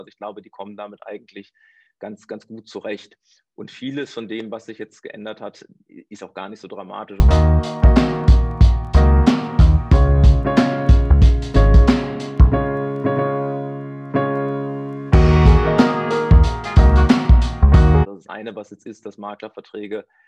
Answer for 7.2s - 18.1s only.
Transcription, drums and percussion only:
7.31 closed hi-hat
7.63 closed hi-hat
7.83 kick
7.96 snare, clap, closed hi-hat
8.28 kick, closed hi-hat
8.61 kick, closed hi-hat
8.93 closed hi-hat
9.26 snare, clap, closed hi-hat
9.59 kick, closed hi-hat
9.91 kick, closed hi-hat
10.24 kick, closed hi-hat
10.57 snare, clap, closed hi-hat
10.89 kick, closed hi-hat
11.22 kick, closed hi-hat
11.42 closed hi-hat
11.54 closed hi-hat
11.74 kick, closed hi-hat
11.87 snare, clap, closed hi-hat
12.20 closed hi-hat
12.40 kick
15.13 kick, crash
15.46 kick, closed hi-hat
15.78 snare, clap, closed hi-hat
16.10 closed hi-hat
16.31 kick
16.43 closed hi-hat
16.64 closed hi-hat
16.76 kick, closed hi-hat
16.96 closed hi-hat
17.09 snare, clap, closed hi-hat
17.29 kick
17.42 closed hi-hat
17.74 kick, closed hi-hat

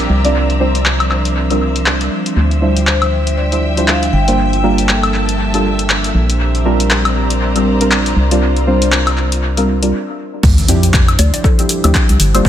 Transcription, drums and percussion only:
0.25 closed hi-hat
0.50 closed hi-hat
0.75 closed hi-hat
0.86 clap
1.00 closed hi-hat, high woodblock
1.11 clap, high woodblock
1.25 closed hi-hat
1.50 closed hi-hat
1.76 closed hi-hat
1.86 clap
2.01 closed hi-hat
2.26 closed hi-hat
2.51 closed hi-hat
2.77 closed hi-hat
2.87 clap
3.02 closed hi-hat, high woodblock
3.27 closed hi-hat
3.52 closed hi-hat
3.77 closed hi-hat
3.88 clap
4.03 closed hi-hat
4.28 closed hi-hat
4.53 closed hi-hat
4.78 closed hi-hat
4.89 clap
5.03 closed hi-hat, high woodblock
5.14 clap
5.29 closed hi-hat
5.54 closed hi-hat
5.79 closed hi-hat
5.90 clap
6.04 closed hi-hat
6.30 closed hi-hat
6.55 closed hi-hat
6.80 closed hi-hat
6.91 clap
7.05 closed hi-hat, high woodblock
7.30 closed hi-hat
7.56 closed hi-hat
7.81 closed hi-hat
7.91 clap
8.06 closed hi-hat
8.31 closed hi-hat
8.57 closed hi-hat
8.82 closed hi-hat
8.92 clap
9.07 closed hi-hat, high woodblock
9.18 clap
9.32 closed hi-hat
9.57 closed hi-hat
9.83 closed hi-hat
10.43 kick, crash, shaker
10.58 closed hi-hat, shaker
10.68 open hi-hat, shaker
10.83 closed hi-hat, shaker
10.94 kick, clap, shaker
11.08 closed hi-hat, high woodblock
11.19 open hi-hat, shaker
11.34 closed hi-hat, shaker
11.44 kick, shaker
11.59 closed hi-hat, shaker
11.69 open hi-hat, shaker
11.84 closed hi-hat, high woodblock, shaker
11.95 kick, clap, shaker
12.09 closed hi-hat
12.20 open hi-hat, shaker
12.35 closed hi-hat, high woodblock, shaker
12.45 kick

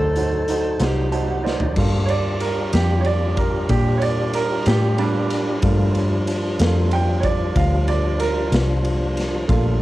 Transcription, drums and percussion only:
0.16 closed hi-hat
0.48 closed hi-hat
0.80 snare, closed hi-hat
1.12 closed hi-hat
1.46 snare
1.60 floor tom
1.76 kick, crash
2.08 ride
2.40 ride
2.73 snare, ride
3.04 ride
3.37 kick, ride
3.69 kick, ride
4.02 ride
4.33 ride
4.66 snare, ride
4.98 ride
5.30 ride
5.62 kick, ride
5.95 ride
6.27 ride
6.59 snare, ride
6.91 ride
7.23 kick, ride
7.56 kick, ride
7.88 ride
8.20 ride
8.52 snare, ride
8.85 ride
9.17 snare, ride
9.49 kick, ride

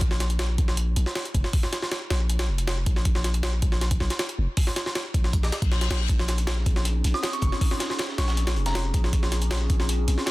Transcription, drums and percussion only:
0.01 kick, closed hi-hat
0.11 snare
0.20 snare, closed hi-hat
0.30 closed hi-hat
0.39 snare, closed hi-hat
0.58 kick, closed hi-hat
0.68 snare
0.77 closed hi-hat
0.96 closed hi-hat
1.06 snare
1.15 snare, closed hi-hat
1.25 closed hi-hat
1.34 kick, closed hi-hat
1.44 snare
1.53 kick, open hi-hat
1.63 snare
1.73 snare, closed hi-hat
1.82 snare
1.92 snare, closed hi-hat
2.10 snare, closed hi-hat
2.29 closed hi-hat
2.39 snare, closed hi-hat
2.58 closed hi-hat
2.68 snare, closed hi-hat
2.86 kick, closed hi-hat
2.96 snare
3.05 kick, closed hi-hat
3.15 snare
3.24 snare, closed hi-hat
3.34 closed hi-hat
3.43 snare, closed hi-hat
3.62 kick, closed hi-hat
3.72 snare
3.81 snare, closed hi-hat
3.91 kick, closed hi-hat
4.00 snare
4.10 snare, closed hi-hat
4.19 snare, closed hi-hat
4.29 closed hi-hat
4.57 kick, open hi-hat
4.67 snare
4.76 snare, closed hi-hat
4.86 snare
4.95 snare, closed hi-hat
5.14 kick, closed hi-hat
5.24 snare
5.33 kick, closed hi-hat
5.43 snare
5.52 snare, closed hi-hat
5.62 kick, closed hi-hat
5.72 snare
5.81 snare, closed hi-hat
5.91 snare, closed hi-hat
6.09 kick, closed hi-hat
6.19 snare
6.28 snare, closed hi-hat
6.38 closed hi-hat
6.47 snare, closed hi-hat
6.66 kick, closed hi-hat
6.76 snare
6.85 closed hi-hat
7.04 closed hi-hat
7.14 snare
7.23 snare, closed hi-hat
7.33 closed hi-hat
7.42 kick, closed hi-hat
7.52 snare
7.61 kick, closed hi-hat, open hi-hat
7.71 snare
7.80 snare, closed hi-hat
7.90 snare
7.98 snare, closed hi-hat
8.09 snare
8.18 snare, closed hi-hat
8.27 snare, closed hi-hat
8.37 closed hi-hat
8.47 snare, closed hi-hat
8.56 closed hi-hat
8.66 snare, closed hi-hat
8.75 snare, closed hi-hat
8.94 kick, closed hi-hat
9.04 snare
9.13 kick, closed hi-hat
9.23 snare
9.32 snare, closed hi-hat
9.41 closed hi-hat
9.51 snare, closed hi-hat
9.70 kick, closed hi-hat
9.80 snare
9.89 closed hi-hat
10.08 closed hi-hat
10.18 snare
10.26 snare, closed hi-hat

